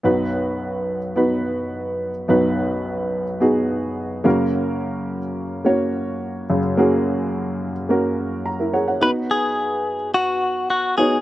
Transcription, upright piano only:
<<
  \new Staff \with { instrumentName = "Upright piano" } { \time 4/4 \key b \major \tempo 4 = 107 << { r1 | r1 | r1 | r2. ais''16 <e' ais'>16 <gis' cis'' fis''>16 <cis'' fis''>16~ |
<cis'' fis''>16 r2. r8. | } \\ { <b dis' fis' b'>4. r8 <b dis' fis' b'>4. r8 | <b dis' fis' b'>4. r8 <b dis' fis' gis'>4. <ais cis' fis' ais'>8~ | <ais cis' fis' ais'>4 r4 <ais cis' fis' cis''>4. r8 | <ais cis' fis' gis'>4. r8 <ais cis' fis' ais'>4. r8 |
<b dis' fis' b'>4. r2 <b dis' fis' cis''>8 | } >> }
  \new Staff \with { instrumentName = "Upright piano" } { \clef bass \time 4/4 \key b \major <b,, fis,>1 | <b,, fis,>2.~ <b,, fis,>8 <fis, cis>8~ | <fis, cis>2.~ <fis, cis>8 <fis, cis>8~ | <fis, cis>2.~ <fis, cis>8 r8 |
r1 | }
>>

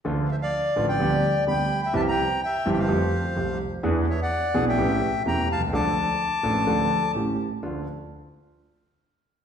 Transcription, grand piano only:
\new Staff \with { instrumentName = "Grand piano" } { \clef bass \time 4/4 \key d \minor \tempo 4 = 127 <d, d f a f'>8 r4 <a,, a, d f a f'>8 <d, d g b g'>8 r8 <d, d g b g'>8 r8 | <c, c e g c' g'>8 r4 <g,, g, e g c' g'>8 <f, f a c' g'>8 r8 <c, c f a c' g'>8 r8 | <e, e b d' gis'>8 r4 <b,, b, e b d' gis'>8 <a,, a, e a cis' g'>8 r8 <e,, e, e a cis' g'>8 r32 b,,32 c,32 cis,32 | <d, d f a d' a'>8 r4 <a,, a, f a d' a'>8 <d, d f a d' a'>8 r8 <a,, a, e a cis' g'>8 r8 |
<d, a d' f'>8 r2. r8 | }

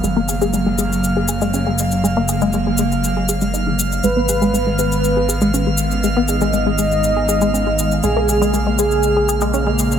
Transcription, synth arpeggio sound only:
\new Staff \with { instrumentName = "Synth arpeggio sound" } { \clef bass \time 4/4 \key gis \dorian \tempo 4 = 120 gis16 ais16 gis'16 gis16 gis16 gis16 gis16 r8 gis'16 gis'16 gis16 cis'16 gis16 r8 | gis16 ais16 gis'16 gis16 gis16 gis16 gis16 r8 gis'16 gis'16 gis16 dis'16 dis16 r8 | gis16 b16 gis'16 gis16 gis16 gis16 gis16 r8 gis'16 gis'16 gis16 cis'16 gis16 r8 | gis16 b16 gis'16 gis16 gis16 gis16 gis16 r8 gis'16 gis'16 gis16 cis'16 gis16 r8 |
gis16 ais16 gis'16 gis16 gis16 gis16 gis16 r8 gis'16 gis'16 gis16 cis'16 gis16 r8 | }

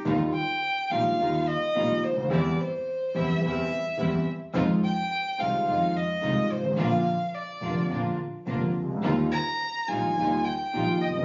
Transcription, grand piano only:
\new Staff \with { instrumentName = "Grand piano" } { \clef bass \time 4/4 \key ees \major \tempo 4 = 107 <ees, ees g bes f'>8 r4 <bes,, bes, ees g bes f'>8 <ees, ees g bes f'>8 r8 <bes,, bes, ees g bes f'>8 r32 des,32 d,32 ees,32 | <e, e g c' g'>8 r4 <e, e g c' g'>8 <e, e g c' g'>8 r8 <e, e g c' g'>8 r8 | <f, ees f aes c' f'>8 r4 <c, c ees aes c' f'>8 <f, ees f aes c' f'>8 r8 <c, c ees aes c' f'>8 r32 g,,32 aes,,32 a,,32 | <bes,, bes, d f bes f'>8 r4 <f,, f, d f bes f'>8 <bes,, bes, d f bes f'>8 r8 <f,, f, d f bes f'>8 r32 c,32 des,32 d,32 |
<ees, ees g bes f'>8 r4 <bes,, bes, ees g bes f'>8 <ees, ees g bes f'>8 r8 <bes,, bes, ees g bes f'>8 r32 f,,32 ges,,32 r32 | }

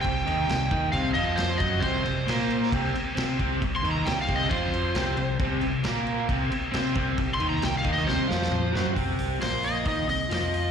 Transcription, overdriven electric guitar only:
\new Staff \with { instrumentName = "Overdriven electric guitar" } { \clef bass \time 4/4 \key c \minor \tempo 4 = 135 c8 <ees ees'>8 c8 <ees ees'>8 <c c'>8 <f f'>4 <fis fis'>8 | <c c'>8 c8 <bes bes'>4 <c c'>8 r8 <c' c''>8 <c c'>8 | c8 <ees ees'>8 c8 <c c'>8 <f f'>4 <c c'>8 c8 | <c c'>8 c8 <bes bes'>4 <c c'>8 r8 <c' c''>8 <c c'>8 |
c8 <ees ees'>8 c8 <ees ees'>8 <c c'>8 <f f'>4 <fis fis'>8 | <c c'>4 <bes, bes>4 <ees ees'>8 c8 <f f'>4 | }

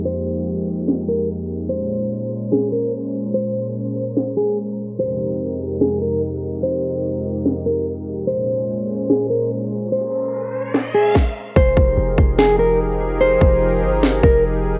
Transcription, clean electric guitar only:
\new Staff \with { instrumentName = "Clean electric guitar" } { \time 4/4 \key f \minor \tempo 4 = 146 c''2~ c''8 bes'8 r4 | c''2 aes'8 bes'8 r4 | c''2~ c''8 aes'8 r4 | c''2 aes'8 bes'8 r4 |
c''2~ c''8 bes'8 r4 | c''2 aes'8 bes'8 r4 | c''2~ c''8 aes'8 r4 | c''2 aes'8 bes'8 r4 |
c''2~ c''8 bes'8 r4 | }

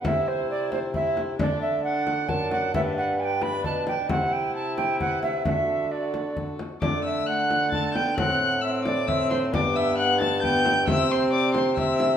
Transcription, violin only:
\new Staff \with { instrumentName = "Violin" } { \time 3/4 \key d \mixolydian \tempo 4 = 133 c''2 c''4 | a'4 a'4 a'4 | b'4 b'2 | c''2 b'4 |
a'4 a'4. r8 | d'''8 e'''8 fis'''4 a'''8 g'''8 | fis'''4 e'''8 d'''8 e'''8 c'''8 | d'''8 e'''8 fis'''8 a'''8 g'''4 |
e'''8 c'''8 d'''8 c'''8 e'''4 | }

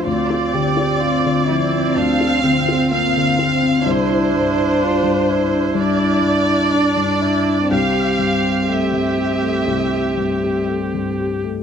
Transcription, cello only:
\new Staff \with { instrumentName = "Cello" } { \time 4/4 \key d \minor \tempo 4 = 63 f'8 g'8 f'8 e'8 d'8 c'8 bes8 c'8 | e'4 f'8 e'4. d'8 e'8 | c'2.~ c'8 r8 | }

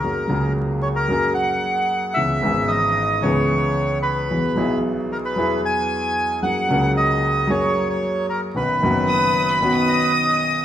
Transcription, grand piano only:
\new Staff \with { instrumentName = "Grand piano" } { \time 4/4 \key fis \mixolydian \tempo 4 = 113 <fis, fis ais cis' gis'>8 <cis, cis fis ais cis' gis'>4. <fis, fis ais cis' gis'>2 | <cis, cis e b cis' gis'>8 <gis,, gis, e b cis' gis'>4. <cis, cis e b cis' gis'>2 | <e, e fis b e' gis'>8 <b,, b, fis b e' gis'>4. <e, e fis b e' gis'>2 | <fis, fis ais cis' gis'>8 <cis, cis fis ais cis' gis'>4. <fis, fis ais cis' gis'>2 |
<b,, b, dis b cis' fis'>8 <fis,, fis, dis b cis' fis'>4. <b,, b, dis b cis' fis'>2 | }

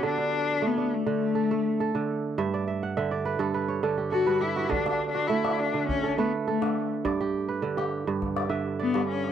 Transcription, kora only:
<<
  \new Staff \with { instrumentName = "Kora" } { \time 4/4 \key d \major \tempo 4 = 103 << { fis'16 r2. r8. | e''16 d''16 e''16 fis''16 e''16 d''16 b'16 a'16 b'16 cis''16 a'16 g'16 a'16 b'16 g'16 fis'16~ | fis'16 r2. r8. | r1 | } \\ { a'16 d'8. r16 d'8. r16 a'8. a'8. r16 | r1 | a'16 d'8 fis'8 d'8. r16 a'16 b'8 a'8. r16 | d''16 g'8 b'8 g'8. r16 d''16 e''8 d''8. r16 | } >> }
  \new Staff \with { instrumentName = "Kora" } { \clef bass \time 4/4 \key d \major d8 r8 a8 r16 d8 r16 a8 r16 d8 r16 | g,8 r8 d8 r16 g,8 r16 d8 r16 g,8 r16 | d8 r8 a8 r16 d8 r16 a8 r16 d8 r16 | g,8 r8 d8 r16 g,8 r16 d8 r16 g,8 r16 | }
>>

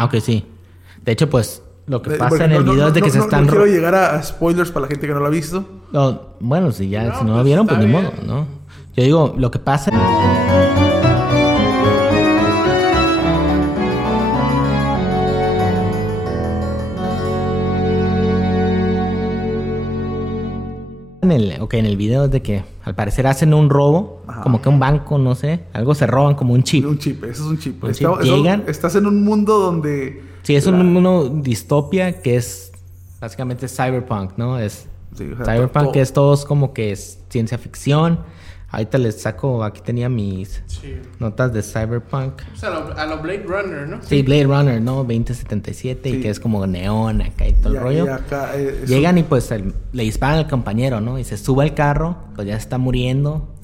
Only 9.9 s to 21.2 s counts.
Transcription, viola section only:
\new Staff \with { instrumentName = "Viola section" } { \time 3/4 \key fis \minor \tempo 4 = 96 fis'16 e'16 fis'16 e'16 fis'16 e'16 fis'16 e'16 d'16 fis'16 d'16 fis'16 | gis'16 fis'16 gis'16 fis'16 gis'16 fis'16 gis'16 fis'16 cis'16 e'16 cis'16 e'16 | d'4 d'4 cis'4 | a2~ a8. r16 |
a2.~ | a2. | }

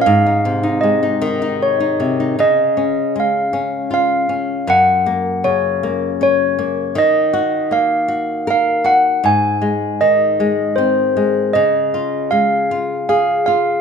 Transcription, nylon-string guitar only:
\new Staff \with { instrumentName = "Nylon-string guitar" } { \time 3/4 \key des \major \tempo 4 = 78 aes,16 ees'16 c16 ees'16 aes16 ees'16 ees16 ees'8 ees'16 c16 ees'16 | des8 des'8 aes8 des'8 f'8 des'8 | ges,8 bes8 des8 bes8 des'8 bes8 | ees8 ges'8 bes8 ges'8 bes'8 ges'8 |
aes,8 aes8 ees8 aes8 c'8 aes8 | des8 f'8 aes8 f'8 aes'8 f'8 | }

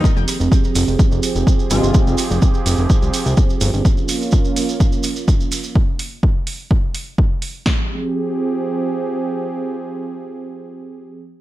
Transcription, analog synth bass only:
\new Staff \with { instrumentName = "Analog synth bass" } { \clef bass \time 4/4 \key f \minor \tempo 4 = 126 r16 f,,16 r16 f,,16 r8 f,,16 f,,16 r16 f,,16 r16 f,,16 r8 g,,16 g,,16 | r16 f,,16 r16 f,,16 r8 f,,16 f,,16 r16 c,16 r16 c,16 r8 g,,16 g,,16 | r1 | r1 |
r1 | r1 | }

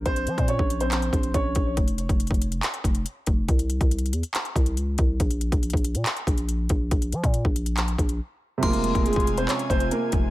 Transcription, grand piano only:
\new Staff \with { instrumentName = "Grand piano" } { \time 4/4 \key bes \dorian \tempo 4 = 140 <c' c''>4 <des' des''>8. <c' c''>4~ <c' c''>16 <des' des''>4 | r1 | r1 | r1 |
r1 | <bes bes'>4 <aes aes'>8. <c' c''>16 <des' des''>8 <c' c''>8 <bes bes'>8 r8 | }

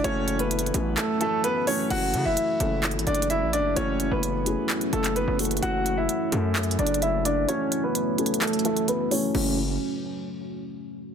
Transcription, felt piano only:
\new Staff \with { instrumentName = "Felt piano" } { \time 4/4 \key fis \minor \tempo 4 = 129 <e a cis' fis' a'>4 r8 <e a cis' fis' a'>4 <e a cis' fis' a'>4 <e a cis' fis' a'>8 | <e a cis' fis' a'>4 r8 <e a cis' fis' a'>4. r4 | <e a cis' fis' a'>4 r8 <e a cis' fis' gis'>4 <e a cis' fis' a'>4 <e a cis' fis' a'>8 | <e a cis' fis' a'>4 r8 <e a cis' fis' a'>4. r4 |
<e a cis' fis' a'>4 r8 <e a cis' fis' a'>4 <e a cis' fis' a'>4 <e a cis' fis' a'>8 | <e a cis' fis'>8 r2. r8 | }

